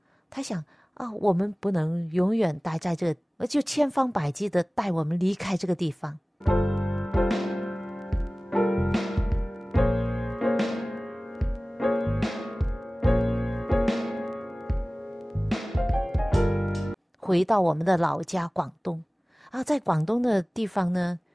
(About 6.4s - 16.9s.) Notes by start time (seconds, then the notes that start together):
Already playing: G3 F4 A4 A#4
6.46 G1 G3 F4 A4, kick
6.50 C5
7.13 G3 F4 A4 C5, kick
7.31 snare
8.13 kick
8.52 G3 F4 A4 A#4
8.78 F1
8.94 snare
9.17 kick
9.32 kick
9.74 A#1 A#3 G#4 C5 C#5, kick
10.41 A#3 G#4 C5 C#5
10.59 snare
11.41 kick
11.80 A#3 G#4 C5 C#5
12.07 G#1
12.23 snare
12.61 kick
13.03 A#1 A#3 G#4 C5, kick
13.07 C#5
13.69 A#3 G#4 C5 C#5, kick
13.88 snare
14.70 kick
15.35 G#1
15.51 snare
15.75 C5 F5, kick
15.89 G5, kick
15.94 C#5
16.15 G#5, kick
16.19 D#5
16.32 G1 G3 A#3 D4 F4 A4 A#4 A5, kick, closed hi-hat
16.75 closed hi-hat